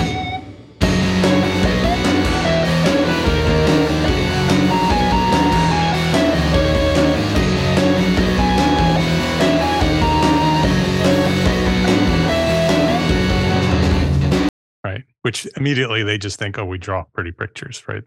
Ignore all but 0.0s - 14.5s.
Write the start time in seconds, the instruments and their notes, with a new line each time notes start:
Already playing: lead electric guitar F#5
0.81 picked electric bass F#1, distorted electric guitar F#2 C#3 F#3, lead electric guitar D#5, kick, crash
1.01 picked electric bass F#1, distorted electric guitar F#2 C#3 F#3, open hi-hat
1.21 picked electric bass F#1, distorted electric guitar F#2 C#3 F#3, lead electric guitar C#5, snare, open hi-hat
1.43 picked electric bass F#1, distorted electric guitar F#2 C#3 F#3, lead electric guitar F#5, open hi-hat
1.54 snare
1.62 picked electric bass B1, distorted electric guitar B2 F#3 B3, lead electric guitar D#5, kick, open hi-hat
1.84 picked electric bass B1, distorted electric guitar B2 F#3 B3, lead electric guitar F#5, kick, open hi-hat
2.04 picked electric bass F#2, distorted electric guitar B2 F#3 B3, snare, open hi-hat
2.23 picked electric bass E1, distorted electric guitar E2 B2 E3, kick, crash
2.44 picked electric bass E1, distorted electric guitar E2 B2 E3, lead electric guitar E5
2.64 picked electric bass E1, distorted electric guitar E2 B2, lead electric guitar D#5, open hi-hat
2.68 distorted electric guitar E3
2.85 picked electric bass E1, distorted electric guitar E2 B2 E3, lead electric guitar C#5, snare, open hi-hat
3.03 picked electric bass E1, distorted electric guitar E2, lead electric guitar B4, open hi-hat
3.08 distorted electric guitar B2 E3
3.25 picked electric bass D#2, distorted electric guitar D#3 A#3 D#4, lead electric guitar A#4, kick, open hi-hat
3.47 picked electric bass D#2, distorted electric guitar D#3 A#3 D#4, kick, open hi-hat
3.66 picked electric bass D#2, distorted electric guitar D#3 A#3 D#4, snare, open hi-hat
3.87 picked electric bass D#2, distorted electric guitar D#3 A#3 D#4, open hi-hat
4.05 picked electric bass F#1, distorted electric guitar F#2 C#3 F#3, lead electric guitar F#5, kick, open hi-hat
4.29 picked electric bass F#1, distorted electric guitar F#2 C#3 F#3, open hi-hat
4.49 picked electric bass F#1, distorted electric guitar F#2 C#3 F#3, lead electric guitar F#5, snare, open hi-hat
4.70 picked electric bass A#1, distorted electric guitar F#2 C#3 F#3, lead electric guitar A#5, open hi-hat
4.82 snare
4.90 picked electric bass B1, distorted electric guitar B2 F#3 B3, lead electric guitar G#5, kick, open hi-hat
5.11 picked electric bass B1, distorted electric guitar B2 F#3 B3, lead electric guitar A#5, kick, open hi-hat
5.31 picked electric bass D#2, distorted electric guitar B2 F#3 B3, snare, open hi-hat
5.51 picked electric bass E1, distorted electric guitar E2 B2 E3, kick, crash
5.71 picked electric bass E1, distorted electric guitar E2 B2 E3, lead electric guitar G#5
5.93 picked electric bass E1, distorted electric guitar E2 B2 E3, lead electric guitar F#5, open hi-hat
6.12 picked electric bass E1, distorted electric guitar E2 B2 E3, lead electric guitar E5, snare, open hi-hat
6.33 picked electric bass D2, distorted electric guitar E2 B2 E3, lead electric guitar D#5, open hi-hat
6.46 snare
6.53 picked electric bass D#2, distorted electric guitar D#3 A#3 D#4, lead electric guitar C#5, kick, open hi-hat
6.74 picked electric bass D#2, distorted electric guitar D#3 A#3 D#4, kick, open hi-hat
6.94 picked electric bass D#2, distorted electric guitar D#3 A#3 D#4, snare, open hi-hat
7.15 picked electric bass G#2, distorted electric guitar D#3 A#3 D#4, open hi-hat
7.27 snare
7.35 picked electric bass F#1, distorted electric guitar F#2 C#3 F#3, lead electric guitar D#5, kick, crash
7.56 picked electric bass F#1, distorted electric guitar F#2 C#3 F#3, open hi-hat
7.76 picked electric bass F#1, distorted electric guitar F#2 C#3 F#3, lead electric guitar C#5, snare, open hi-hat
7.96 picked electric bass A#1, distorted electric guitar F#2 C#3 F#3, lead electric guitar F#5, open hi-hat
8.16 picked electric bass B1, distorted electric guitar B2 F#3 B3, lead electric guitar D#5, kick, open hi-hat
8.36 picked electric bass B1, distorted electric guitar B2 F#3 B3, lead electric guitar G#5, kick, open hi-hat
8.56 picked electric bass D#2, distorted electric guitar B2 F#3 B3, snare, open hi-hat
8.77 picked electric bass E1, distorted electric guitar E2 B2 E3, kick, open hi-hat
8.89 snare
8.97 picked electric bass E1, distorted electric guitar E2 B2 E3, lead electric guitar F#5, open hi-hat
9.19 picked electric bass E1, distorted electric guitar E2 B2 E3, open hi-hat
9.40 picked electric bass E1, distorted electric guitar E2 B2 E3, lead electric guitar E5, snare, open hi-hat
9.60 picked electric bass E1, distorted electric guitar E2 B2 E3, lead electric guitar G#5, open hi-hat
9.81 picked electric bass D#2, distorted electric guitar D#3 A#3 D#4, lead electric guitar F#5, kick, open hi-hat
10.01 picked electric bass D#2, distorted electric guitar D#3 A#3 D#4, lead electric guitar A#5, kick, open hi-hat
10.22 picked electric bass D#2, distorted electric guitar D#3 A#3 D#4, snare, open hi-hat
10.42 picked electric bass D#2, distorted electric guitar D#3 A#3 D#4, open hi-hat
10.55 snare
10.63 picked electric bass F#1, distorted electric guitar F#2 C#3 F#3, lead electric guitar D#5, kick, open hi-hat
10.83 picked electric bass F#1, distorted electric guitar F#2 C#3 F#3, open hi-hat
11.04 picked electric bass F#1, distorted electric guitar F#2 C#3 F#3, lead electric guitar C#5, snare, open hi-hat
11.25 picked electric bass F#1, distorted electric guitar F#2 C#3 F#3, lead electric guitar F#5, open hi-hat
11.45 picked electric bass B1, distorted electric guitar B2 F#3 B3, lead electric guitar D#5, kick, open hi-hat
11.66 picked electric bass B1, distorted electric guitar B2 F#3 B3, lead electric guitar F#5, kick, open hi-hat
11.85 picked electric bass G#2, distorted electric guitar B2 F#3 B3, lead electric guitar F#5, snare, open hi-hat
12.06 picked electric bass E1, distorted electric guitar E2 B2 E3, kick, open hi-hat
12.19 snare
12.26 picked electric bass E1, distorted electric guitar E2 B2 E3, lead electric guitar E5, open hi-hat
12.47 picked electric bass E1, distorted electric guitar E2 B2 E3, open hi-hat
12.68 picked electric bass E1, distorted electric guitar E2 B2 E3, lead electric guitar E5, snare, open hi-hat
12.88 picked electric bass E1, distorted electric guitar E2 B2 E3, lead electric guitar F#5, open hi-hat
13.00 snare
13.07 picked electric bass F#1, distorted electric guitar F#2 C#3 F#3, kick, open hi-hat
13.29 picked electric bass F#1, distorted electric guitar F#2 C#3 F#3, kick, open hi-hat
13.49 picked electric bass F#1, distorted electric guitar F#2 C#3 F#3, high tom
13.61 snare
13.69 picked electric bass F#1, distorted electric guitar F#2 C#3 F#3, mid tom
13.82 snare
13.90 picked electric bass F#1, distorted electric guitar F#2 C#3, kick, open hi-hat
14.01 picked electric bass F#1, distorted electric guitar F#2 C#3
14.12 snare
14.21 picked electric bass F#1, distorted electric guitar F#2 C#3
14.31 picked electric bass B1, distorted electric guitar B2 F#3 B3, snare, open hi-hat